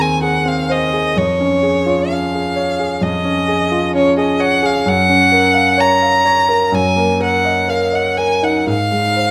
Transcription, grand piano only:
Already playing: D#2 G#4
0.00 C4
0.22 G#4
0.45 C4
0.69 C5
0.93 G#4
1.17 F2
1.40 C#4
1.63 G#4
1.86 F4
2.10 C#4
2.34 G#4
2.56 C#5
2.79 G#4
3.01 F2
3.24 C#4
3.48 G#4
3.71 F4
3.95 C#4
4.17 G#4
4.40 C#5
4.63 G#4
4.86 F#2
5.09 C#4
5.32 A#4
5.54 F5
5.78 C#5
6.02 F5
6.25 C#5
6.49 A#4
6.72 F#2
6.96 A#3
7.20 A#4
7.45 D#5
7.68 A#4
7.92 D#5
8.17 A#4
8.43 D#4
8.67 G#2
8.91 G#3
9.17 C5

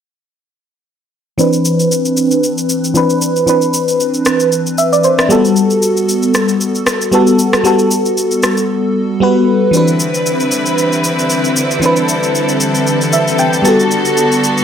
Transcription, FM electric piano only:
1.38 E3 C4 D4 B4
2.94 E3 C4 D4 B4
3.46 E3 C4 D4 B4
4.78 E5
4.93 D5
5.04 C5
5.19 B4
5.29 G3 B3 F#4 A4
7.12 G3 B3 F#4 A4
7.64 G3 B3 F#4 A4
9.20 G3 B3 F#4 B4
9.71 E3 C4 D4
9.77 B4
11.80 E3 C4 D4
11.86 B4
13.13 E5
13.39 G5
13.62 G3 B3 A5
13.66 F#4 A4

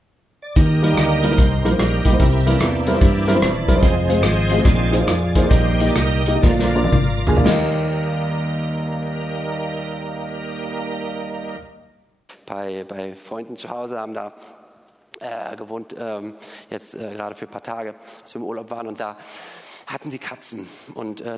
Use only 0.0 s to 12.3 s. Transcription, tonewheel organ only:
0.42 D5
0.55 G4 A#4 D#5
0.82 G3 A#3 D#4
0.96 G4 A#4 D#5
1.36 D#4 G4 C5
1.77 G3 A#3 D#4 G4 A#4
2.18 E4 G4 A#4
2.46 E3 A#3 D4
2.58 A#3 E4 G4
3.67 D5
3.76 D5 D#5
3.81 F3 G#3 C4 G#4 C5
4.21 G#4 C5 D#5
4.63 D#3 G#3 C4 F4 G#4 D5
5.05 F4 G#4 D5
5.49 D#3 G3 A#3 D#4 G4 C5
5.87 D5
5.94 G4 A#4 D#5
6.41 D3 F3 A#3 F4 A#4 D5
7.44 G3 A#3 D#4 A#4

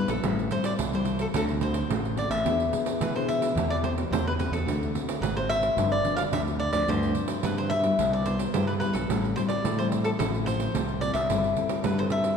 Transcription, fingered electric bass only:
0.08 A#1
0.24 A1
0.79 C2
1.34 D2
1.90 A1
2.30 A1
2.45 E2
3.01 E3
3.55 E2
4.11 E2
4.51 E2
4.66 D2
5.21 G#1
5.77 G1
6.32 D2
6.73 D2
6.88 D2
7.44 G2
7.99 C2
8.54 G2
8.95 B1
9.09 A1
9.64 A2
10.20 A1
10.75 C2
11.14 C2
11.30 G1
11.85 G2

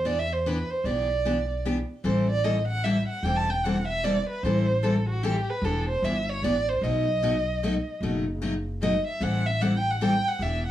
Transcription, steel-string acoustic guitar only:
0.05 E3 B3 D4 G4
0.46 E3 B3 D4 G4
0.85 E3 B3 D4 G4
1.25 E3 B3 D4 G4
1.65 E3 B3 D4 G4
2.04 E3 G3 C4 E4 A4
2.44 E3 G3 C4 E4 A4
2.84 E3 G3 C4 E4 A4
3.24 E3 G3 C4 E4 A4
3.65 E3 G3 C4 E4 A4
4.03 E3 G3 C4 E4 A4
4.45 E3 G3 C4 E4 A4
4.83 E3 G3 C4 E4 A4
5.23 E3 G3 C4 E4 A4
5.64 E3 B3 D4 G4
6.04 E3 B3 D4 G4
6.44 E3 B3 D4 G4
6.83 B2 F#3 A3 D#4 F#4
7.23 B2 F#3 A3 D#4 F#4
7.63 B2 F#3 A3 D#4 F#4
8.03 B2 F#3 A3 D#4 F#4
8.42 B2 F#3 A3 D#4 F#4
8.82 B2 F#3 A3 D#4 F#4
9.21 E3 G3 C4 E4 A4
9.61 E3 G3 C4 E4 A4
10.01 E3 G3 C4 E4 A4
10.41 E3 B3 D4 G4

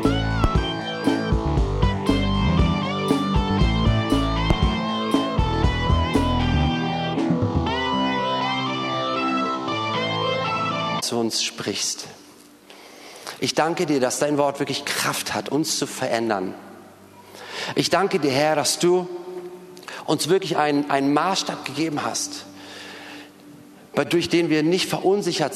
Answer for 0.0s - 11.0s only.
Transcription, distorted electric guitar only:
0.00 A2 E3 A3
0.53 A2 E3 A3
0.79 E3 A3
1.04 A2 E3 A3
1.31 E3 A3
1.55 G2 D3 G3
1.82 D3 G3
2.07 G2 D3 G3
2.58 G2 D3 G3
2.84 D3 G3
3.10 G2 D3 G3
3.35 D3 G3
3.60 A2 E3 A3
3.86 E3 A3
4.11 A2 E3 A3
4.61 A2 E3 A3
4.86 E3 A3
5.12 A2 E3 A3
5.36 E2 B2 E3
5.60 E2 B2 E3
5.87 B2 E3
6.13 E2 B2 E3
6.65 E2 B2 E3
6.89 B2 E3
7.15 E2 B2 E3
7.42 B2 E3
7.68 C3
7.93 G3
8.19 C4
8.45 G4
8.68 E4
8.94 C4
9.19 E4
9.45 C4
9.70 A2
9.95 E3
10.22 C4
10.46 A4
10.71 E4
10.96 C4

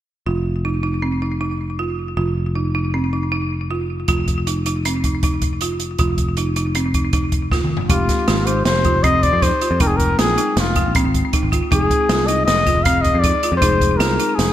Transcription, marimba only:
0.27 F4
0.65 D#4
0.83 D#4
1.02 C4
1.22 D#4
1.41 D#4
1.79 F4
2.17 F4
2.55 D#4
2.75 D#4
2.94 C4
3.13 D#4
3.32 D#4
3.71 F4
4.09 F4
4.47 D#4
4.66 D#4
4.86 C4
5.05 D#4
5.24 D#4
5.62 F4
5.99 F4
6.38 D#4
6.56 D#4
6.75 C4
6.95 D#4
7.13 D#4
7.52 F4
7.90 D#4
8.28 F4
8.47 D#4
8.85 F4
9.04 C4
9.42 D#4
9.62 F4
9.80 D#4
10.19 F4
10.38 D#4
10.76 F4
10.96 C4
11.33 D#4
11.52 F4
11.72 D#4
12.10 F4
12.28 D#4
12.67 F4
12.86 C4
13.25 D#4
13.43 F4
13.62 D#4
14.00 F4
14.20 D#4

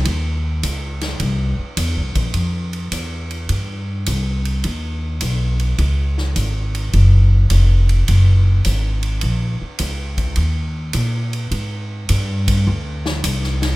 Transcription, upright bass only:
0.06 D#2
0.63 C#2
1.20 C2
1.59 muted upright bass stroke
1.77 E2
1.97 C2
2.16 A#1
2.34 F2
2.91 E2
3.49 G2
4.08 C2
4.65 D#2
5.22 B1
5.79 C#2
6.36 G#1
6.94 F#1
7.51 F1
8.09 F#1
8.66 G#1
9.23 A#1
9.61 muted upright bass stroke
9.80 C#2
10.37 D#2
10.94 A#2
11.51 G#2
12.10 G2
12.67 D2
13.24 C2

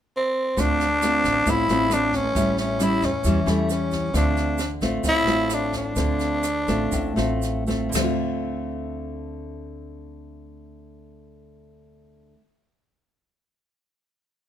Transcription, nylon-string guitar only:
0.57 D3 A3 C4 F4
1.03 A3 C4 F4
1.46 A2 A3 C4 F4
1.70 A3 C4 F4
1.92 A3 C4 F4
2.36 A2 G3 C#4 E4
2.80 G3 C#4 E4
3.25 E3 G3 C#4 E4
3.46 G3 C#4 E4
4.14 D3 A3 C4 F4
4.82 A3 C4 F4
5.05 A2
5.27 A3 C4 F4
5.96 D3 A3 C4 F4
6.68 A3 C4 F4
6.93 A2
7.16 A3 C4 F4
7.67 A3 C4 F4
7.89 D3
7.95 A3
7.99 C4
8.04 F4

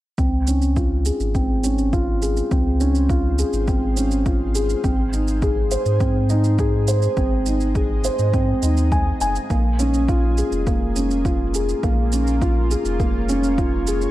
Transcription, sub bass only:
0.18 C#2
1.20 G#1
2.51 C#2
3.53 G#1
4.84 G#1
5.86 G#2
7.17 G#1
8.19 G#2
8.63 D#2
9.21 F#1
9.50 A#1
10.52 F1
11.83 A#1
12.85 F1

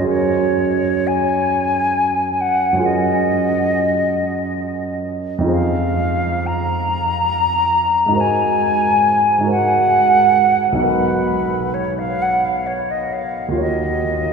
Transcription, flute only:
0.08 C#5
1.07 G#5
2.40 F#5
2.85 D#5
5.51 F5
6.46 A#5
8.20 G#5
9.50 F#5
10.84 B4
11.74 C#5
11.98 F5
12.22 F#5
12.44 F5
12.66 C#5
12.90 D#5
13.13 F5
13.60 D#5

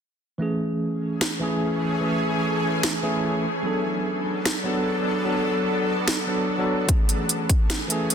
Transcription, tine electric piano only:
0.38 E3 A3 C#4
0.42 G#4
1.39 E3 A3 C#4 G#4
2.00 E3 A3 C#4 G#4
3.02 E3 A3 C#4 G#4
3.62 F#3 B3 D4 A4
4.64 F#3 B3 D4 A4
5.25 F#3 B3 D4
5.29 A4
6.27 F#3 B3 D4 A4
6.58 F#3 B3 D4 A4
6.87 E3 A3
6.91 G#4
7.88 E3 A3 C#4 G#4

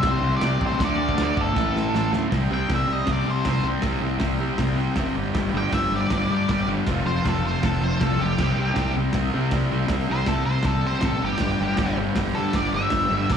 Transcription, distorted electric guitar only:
0.02 C3 G3 C4
0.79 D3 A3 D4
1.54 A2 E3 A3
2.30 C3 G3 C4
2.50 C3 G3 C4
2.68 C3 G3 C4
2.88 C3 G3 C4
3.06 C3 G3 C4
3.25 C3 G3 C4
3.46 C3 G3 C4
3.64 C3 G3 C4
3.83 C3 G3 C4
4.02 C3 G3 C4
4.20 C3 G3 C4
4.39 C3 G3 C4
4.59 C3 G3 C4
4.77 C3 G3 C4
4.97 C3 G3 C4
5.15 G2 D3 G3
5.35 G2 D3 G3
5.52 G2 D3 G3
5.71 G2 D3 G3
5.91 G2 D3 G3
6.08 G2 D3 G3
6.29 G2 D3 G3
6.48 G2 D3 G3
6.67 G2 D3 G3
6.86 F2 C3 F3
7.06 F2 C3 F3
7.25 F2 C3 F3
7.43 F2 C3 F3
7.61 F2 C3 F3
7.81 F2 C3 F3
8.01 F2 C3 F3
8.20 F2 C3 F3
8.41 C3 G3 C4
8.60 C3 G3 C4
8.77 C3 G3 C4
8.97 C3 G3 C4
9.15 C3 G3 C4
9.33 C3 G3 C4
9.53 C3 G3 C4
9.71 C3 G3 C4
9.91 C3 G3 C4
10.09 C3 G3 C4
10.28 C3 G3 C4
10.45 C3 G3 C4
10.66 C3 G3 C4
10.84 C3 G3 C4
11.03 C3 G3 C4
11.21 G2 D3 G3
11.40 G2 D3 G3
11.60 G2 D3 G3
11.80 G2 D3 G3
11.98 G2 D3 G3
12.16 G2 D3 G3
12.36 G2 D3 G3
12.54 G2 D3 G3
12.73 G2 D3 G3
12.91 G2 D3 G3
13.10 G2 D3 G3
13.30 G2 D3 G3

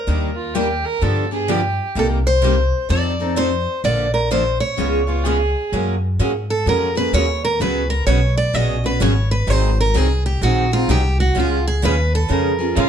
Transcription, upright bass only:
0.07 D#2
1.02 G2
1.95 C2
2.90 F2
3.84 A#1
4.78 C#2
5.72 F#2
6.19 G#2
6.66 F2
7.13 D#2
7.60 C#2
8.07 B1
8.54 A#1
9.01 G#1
9.47 G#1
9.95 C2
10.41 A#1
10.88 C2
11.36 C#2
11.83 D#2
12.30 F2
12.77 G#2

